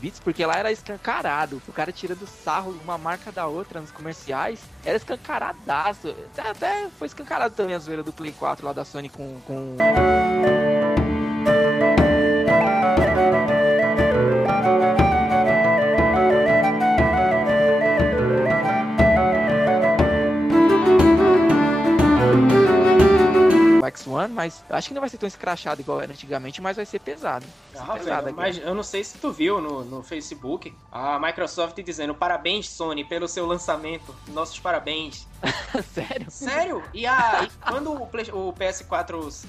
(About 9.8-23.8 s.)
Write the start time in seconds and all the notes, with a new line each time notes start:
Already playing: D3 A3 E5
9.80 E3
9.93 F#3 F#5, frame drum
10.14 frame drum
10.43 D3 D5, frame drum
10.82 E3
10.97 frame drum
11.15 frame drum
11.46 D3 D5, frame drum
11.64 D3
11.81 E3 E5
11.98 D3 D5, frame drum
12.46 E3 E5, frame drum
12.61 G5 A5
12.66 G3
12.82 F#3 F#5
12.97 D3 E3 A3 E5, frame drum
13.04 E3 D5 E5
13.15 F#3 F#5
13.31 E3 E5, frame drum
13.47 D3 D5, frame drum
13.79 E3 E5
13.96 D3 D5, frame drum
14.12 B2 B4
14.28 C3 C5
14.32 frame drum
14.46 G3 G5, frame drum
14.63 F#3 F#5
14.79 F#3 F#5
14.95 G3 G5, frame drum
15.12 F#5
15.29 F#3 F#5, frame drum
15.45 E3 E5, frame drum
15.64 E3
15.78 D3 D5
15.94 E5, frame drum
15.98 E3
16.14 F#3 F#5
16.30 D3 D5, frame drum
16.46 E3 E5, frame drum
16.63 G5
16.80 F#5, frame drum
16.98 D3 E3 A3 E5, frame drum
17.14 F#3 F#5
17.31 E3 E5, frame drum
17.45 D5, frame drum
17.51 D3
17.68 D3
17.81 E5
17.85 E3
17.98 D3 D5, frame drum
18.13 B4
18.18 B2
18.29 C5, frame drum
18.37 C3
18.46 E5
18.50 E3, frame drum
18.64 G5
18.68 G3
18.98 E3 E5, frame drum
19.16 F#3 F#5
19.33 E3 E5, frame drum
19.48 D3 D5, frame drum
19.67 F#3 F#5
19.81 E3 E5
19.99 D3 D5, frame drum
20.17 frame drum
20.50 E2 E4, frame drum
20.68 G2 G4
20.82 F#2 F#4, frame drum
20.99 E2 D3 A3 E4, riq, frame drum
21.17 F#2 F#4 G4
21.27 F#2 F#4
21.33 E2 E4
21.49 D2 D4, riq, frame drum
21.84 E2 E4
21.99 D2 D4, riq, frame drum
22.16 B2 B3 B4
22.32 C3 C4, frame drum
22.49 G2 G4, riq, frame drum
22.65 F#2 F#4
22.82 F#2 F#4
22.99 G2 G4, riq, frame drum
23.16 F#2 F#4
23.31 F#2 F#4, frame drum
23.49 E2 E4, riq, frame drum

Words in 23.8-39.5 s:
X1, mas eu acho que não vai ser tão escrachado igual era antigamente, mas vai ser pesado. Ah, pesado velho, mas eu não sei se tu viu no, no Facebook a Microsoft dizendo parabéns, Sony, pelo seu lançamento. Nossos parabéns. Sério? Sério? E, a, e quando o, Play, o PS4.